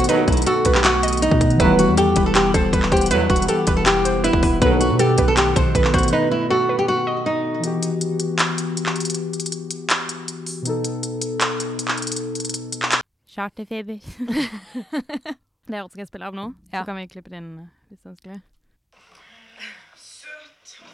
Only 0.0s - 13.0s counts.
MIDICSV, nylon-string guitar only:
0, 0, Header, 1, 2, 480
1, 0, Start_track
1, 0, Key_signature, 1, "minor"
1, 0, Tempo, 377358
1, 113, Time_signature, 4, 2, 24, 8
1, 16551, End_track
2, 0, Start_track
2, 0, Title_t, "Nylon-string guitar"
2, 0, Program_c, 0, 24
2, 113, Note_on_c, 0, 63, 89
2, 295, Note_off_c, 0, 63, 0
2, 352, Note_on_c, 0, 64, 74
2, 535, Note_off_c, 0, 64, 0
2, 594, Note_on_c, 0, 66, 88
2, 932, Note_off_c, 0, 66, 0
2, 952, Note_on_c, 0, 67, 73
2, 1043, Note_off_c, 0, 67, 0
2, 1075, Note_on_c, 0, 66, 91
2, 1525, Note_off_c, 0, 66, 0
2, 1555, Note_on_c, 0, 63, 88
2, 2005, Note_off_c, 0, 63, 0
2, 2034, Note_on_c, 0, 64, 91
2, 2216, Note_off_c, 0, 64, 0
2, 2277, Note_on_c, 0, 66, 76
2, 2458, Note_off_c, 0, 66, 0
2, 2514, Note_on_c, 0, 67, 93
2, 2852, Note_off_c, 0, 67, 0
2, 2876, Note_on_c, 0, 69, 75
2, 2966, Note_off_c, 0, 69, 0
2, 2992, Note_on_c, 0, 67, 90
2, 3174, Note_off_c, 0, 67, 0
2, 3233, Note_on_c, 0, 69, 80
2, 3684, Note_off_c, 0, 69, 0
2, 3710, Note_on_c, 0, 67, 75
2, 3893, Note_off_c, 0, 67, 0
2, 3954, Note_on_c, 0, 64, 84
2, 4136, Note_off_c, 0, 64, 0
2, 4194, Note_on_c, 0, 66, 77
2, 4376, Note_off_c, 0, 66, 0
2, 4431, Note_on_c, 0, 67, 81
2, 4771, Note_off_c, 0, 67, 0
2, 4791, Note_on_c, 0, 69, 77
2, 4883, Note_off_c, 0, 69, 0
2, 4910, Note_on_c, 0, 67, 90
2, 5363, Note_off_c, 0, 67, 0
2, 5395, Note_on_c, 0, 64, 86
2, 5845, Note_off_c, 0, 64, 0
2, 5872, Note_on_c, 0, 71, 90
2, 6055, Note_off_c, 0, 71, 0
2, 6112, Note_on_c, 0, 66, 84
2, 6295, Note_off_c, 0, 66, 0
2, 6353, Note_on_c, 0, 67, 94
2, 6691, Note_off_c, 0, 67, 0
2, 6716, Note_on_c, 0, 69, 80
2, 6806, Note_off_c, 0, 69, 0
2, 6833, Note_on_c, 0, 67, 83
2, 7015, Note_off_c, 0, 67, 0
2, 7074, Note_on_c, 0, 69, 80
2, 7525, Note_off_c, 0, 69, 0
2, 7553, Note_on_c, 0, 66, 82
2, 7735, Note_off_c, 0, 66, 0
2, 7794, Note_on_c, 0, 63, 89
2, 7976, Note_off_c, 0, 63, 0
2, 8032, Note_on_c, 0, 64, 77
2, 8215, Note_off_c, 0, 64, 0
2, 8274, Note_on_c, 0, 66, 88
2, 8612, Note_off_c, 0, 66, 0
2, 8632, Note_on_c, 0, 67, 74
2, 8724, Note_off_c, 0, 67, 0
2, 8756, Note_on_c, 0, 66, 91
2, 9205, Note_off_c, 0, 66, 0
2, 9236, Note_on_c, 0, 63, 86
2, 9686, Note_off_c, 0, 63, 0
2, 16551, End_track
0, 0, End_of_file